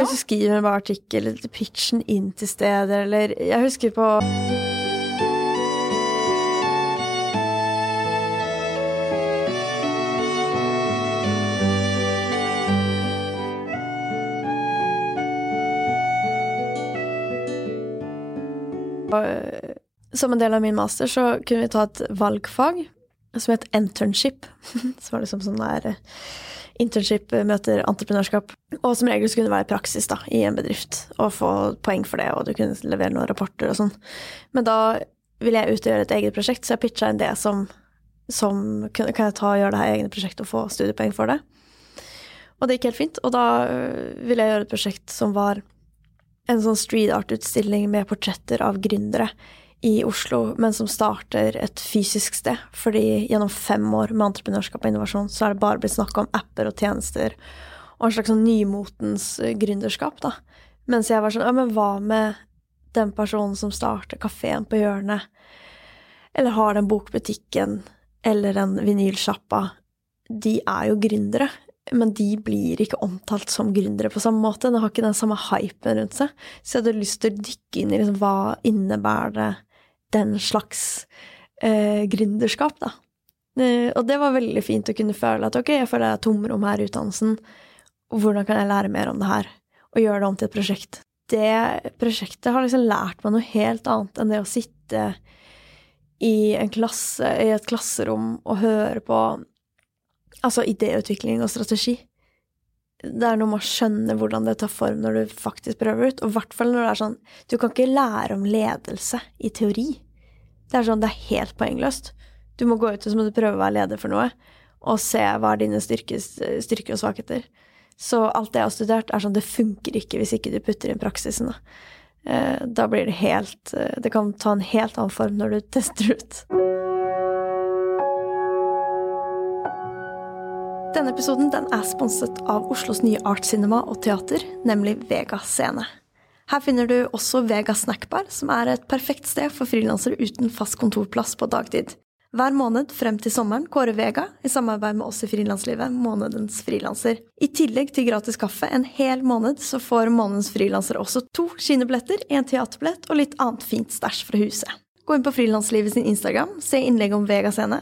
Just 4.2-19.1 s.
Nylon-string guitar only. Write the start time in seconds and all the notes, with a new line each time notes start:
Already playing: G2 D3 B3 G4
4.49 B3
4.85 G4
5.20 D3 F#4
5.56 B3
5.91 A3
6.27 D3
6.63 C#3
6.98 B2
7.33 A2 E4
8.05 E3
8.40 E2
9.11 E4
9.47 B2 F#4
10.18 D3
10.53 B2
10.89 A2
11.24 G#2
11.59 G2 G4
11.96 B3
12.31 D3
12.66 G2
13.02 B3
13.38 G4
13.73 B2
14.10 A3
14.44 D4
14.80 F#4
15.16 D4
15.51 A3
15.87 B2
16.23 A3
16.58 B3
16.75 D4
16.94 F#4
17.30 B3
17.47 D4
17.66 A3
18.01 D3
18.36 C#4
18.72 F#4
19.08 F#4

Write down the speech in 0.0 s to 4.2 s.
Hvis du skriver en bare artikkel, eller pitchen inn til steder, eller Jeg husker på